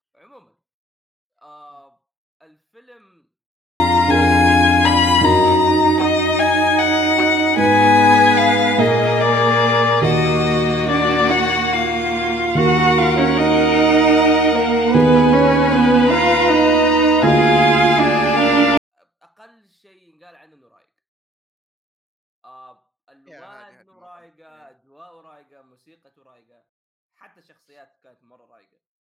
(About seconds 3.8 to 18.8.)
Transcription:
3.80 4.05 F2 soft
3.80 3.99 D4 soft
3.80 4.05 D4 soft
3.80 5.23 F4 soft
3.80 3.99 G#4 soft
3.80 4.05 G#4 soft
3.80 4.05 A#4 soft
3.80 4.11 A#5 soft
4.08 5.19 F2 soft
4.08 5.19 D4 soft
4.08 5.19 G#4 soft
4.08 5.19 A#4 soft
4.08 4.87 G#5 medium
4.84 5.14 D4 soft
4.84 5.13 G#4 soft
4.84 5.26 B5 medium
5.21 7.54 F#2 soft
5.21 7.55 D#4 soft
5.21 7.59 D#4 medium
5.21 7.55 F#4 soft
5.21 7.55 A#4 soft
5.21 6.00 A#5 medium
6.00 6.31 D#4 soft
6.00 6.30 F#4 soft
6.00 6.40 D#5 medium
6.39 6.81 G#5 medium
6.79 7.58 F#5 soft
7.19 7.50 D#4 soft
7.19 7.49 F#4 soft
7.57 8.75 G#2 soft
7.57 8.82 B3 soft
7.57 8.75 D#4 soft
7.57 8.75 G#4 soft
7.57 8.75 B4 soft
7.57 8.80 B4 medium
7.57 8.39 G#5 medium
8.37 8.80 F5 soft
8.77 9.99 A#2 soft
8.77 9.99 A#3 soft
8.77 10.03 A#3 soft
8.77 10.00 G#4 soft
8.77 10.05 G#4 soft
8.77 10.06 A#4 soft
8.77 10.00 A#4 soft
8.77 9.22 D#5 soft
9.20 10.03 D5 soft
10.01 12.52 D#2 soft
10.01 12.52 A#3 soft
10.01 12.33 A#3 soft
10.01 12.53 F#4 soft
10.01 12.36 F#4 soft
10.01 10.88 F#4 soft
10.01 12.53 A#4 soft
10.01 10.87 D#5 soft
10.89 11.32 D4 soft
10.89 11.33 D5 soft
11.30 11.74 F#4 soft
11.30 11.75 F#5 soft
11.72 12.58 F4 soft
11.72 12.55 F5 soft
12.55 14.89 D#2 soft
12.55 14.89 A#3 soft
12.55 14.90 F#4 soft
12.55 12.99 F#4 medium
12.55 14.90 A#4 soft
12.55 14.91 A#4 medium
12.55 12.99 F#5 soft
12.55 14.96 F#5 soft
12.98 13.20 F4 medium
12.98 13.17 F5 soft
13.18 13.38 C#4 soft
13.18 13.39 C#5 soft
13.36 14.54 D#4 medium
13.36 14.57 D#5 soft
14.55 14.94 A#3 soft
14.55 14.93 A#4 soft
14.92 17.19 D#2 soft
14.92 15.34 B3 medium
14.92 17.19 B3 soft
14.92 17.20 D#4 soft
14.92 17.20 G#4 soft
14.92 15.35 B4 soft
14.92 17.25 B4 medium
14.92 16.10 G#5 soft
15.32 15.74 C#4 medium
15.32 15.73 C#5 soft
15.72 16.12 B3 medium
15.72 16.12 B4 soft
16.10 16.51 F4 medium
16.10 16.49 F5 soft
16.10 17.24 A#5 soft
16.48 17.22 D#4 medium
16.48 17.23 D#5 soft
17.22 18.77 D2 soft
17.22 18.77 A#3 soft
17.22 18.01 F4 medium
17.22 18.77 F4 soft
17.22 18.37 G#4 soft
17.22 18.77 G#4 soft
17.22 18.00 F5 soft
17.22 18.39 G#5 soft
17.99 18.77 D4 medium
17.99 18.77 D5 medium
18.37 18.77 A#4 soft
18.37 18.77 F5 soft

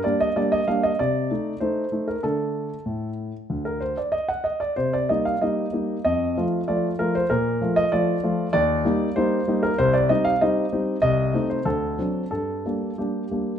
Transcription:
0.04 0.27 G3 soft
0.04 0.27 A#3 soft
0.04 0.28 D4 soft
0.04 0.20 D5 medium
0.20 0.36 D#5 medium
0.36 0.59 G3 soft
0.36 0.59 A#3 soft
0.36 0.59 D4 soft
0.36 0.52 D5 medium
0.52 0.67 D#5 medium
0.68 0.90 G3 soft
0.68 0.90 A#3 soft
0.68 0.91 D4 soft
0.68 0.83 F5 medium
0.83 0.99 D#5 medium
0.99 1.29 C3 medium
0.99 1.57 D5 medium
1.31 1.52 A3 soft
1.31 1.53 D#4 soft
1.60 1.83 A3 soft
1.60 1.84 D#4 soft
1.60 2.07 C5 medium
1.92 2.14 A3 soft
1.92 2.15 D#4 soft
2.08 2.23 A#4 medium
2.23 2.68 D3 soft
2.23 2.74 A3 soft
2.23 2.74 D4 soft
2.23 3.09 A4 medium
2.86 3.30 A2 soft
3.50 3.94 D2 soft
3.65 3.81 A#4 medium
3.80 3.97 C5 medium
3.97 4.13 D5 medium
4.12 4.29 D#5 medium
4.29 4.45 F#5 medium
4.44 4.61 D#5 medium
4.60 4.77 D5 medium
4.76 5.08 C3 soft
4.76 4.93 C5 medium
4.93 5.10 D5 medium
5.09 5.33 G3 soft
5.09 5.33 A#3 soft
5.09 5.33 D#4 soft
5.09 5.25 D#5 medium
5.25 5.42 F5 medium
5.41 5.65 G3 soft
5.41 5.65 A#3 soft
5.41 5.65 D#4 soft
5.41 6.03 D#5 medium
5.73 5.96 G3 soft
5.73 5.96 A#3 soft
5.73 5.96 D#4 soft
6.05 6.36 F2 medium
6.05 6.42 D#5 medium
6.37 6.60 F3 soft
6.37 6.60 A3 soft
6.37 6.60 F4 soft
6.68 6.91 F3 soft
6.68 6.91 A3 soft
6.68 6.91 F4 soft
6.68 6.87 D5 medium
6.99 7.22 F3 soft
6.99 7.22 A3 soft
6.99 7.22 F4 soft
6.99 7.15 A#4 medium
7.15 7.30 C5 medium
7.30 7.60 A#2 medium
7.30 7.77 A#4 medium
7.61 7.84 F3 soft
7.61 7.84 A3 soft
7.61 7.84 F4 soft
7.76 7.92 D#5 medium
7.92 8.15 F3 soft
7.92 8.15 A3 soft
7.92 8.15 F4 medium
7.92 8.51 D5 medium
8.23 8.46 F3 soft
8.23 8.46 A3 soft
8.23 8.46 F4 medium
8.53 8.84 D#2 medium
8.53 9.16 D5 medium
8.85 9.07 G3 medium
8.85 9.08 A#3 medium
8.85 9.08 D#4 medium
9.16 9.39 G3 medium
9.16 9.39 A#3 soft
9.16 9.39 D#4 medium
9.16 9.63 C5 medium
9.48 9.70 G3 soft
9.48 9.70 A#3 soft
9.48 9.70 D#4 medium
9.63 9.79 A#4 medium
9.78 10.09 C2 medium
9.78 9.94 C5 medium
9.93 10.09 D5 medium
10.09 10.32 G3 soft
10.09 10.32 C4 soft
10.09 10.33 D#4 medium
10.09 10.25 D#5 medium
10.25 10.41 F5 medium
10.41 10.64 G3 medium
10.41 10.64 C4 medium
10.41 10.64 D#4 medium
10.41 11.00 D#5 medium
10.73 10.95 G3 soft
10.73 10.95 C4 soft
10.73 10.96 D#4 medium
11.02 11.34 C2 medium
11.02 11.46 D#5 medium
11.34 11.57 A3 soft
11.34 11.58 C4 soft
11.34 11.58 D#4 soft
11.50 11.67 C5 medium
11.65 11.98 D2 medium
11.65 12.29 A4 medium
11.98 12.23 F#3 soft
11.98 12.23 C4 soft
11.98 12.23 D4 soft
12.31 12.64 G2 soft
12.31 12.98 A4 medium
12.65 12.89 G3 soft
12.65 12.90 A#3 soft
12.65 12.90 D4 soft
12.98 13.22 G3 soft
12.98 13.23 A#3 soft
12.98 13.23 D4 soft
12.98 13.58 G4 soft
13.31 13.55 G3 soft
13.31 13.55 A#3 soft
13.31 13.56 D4 soft

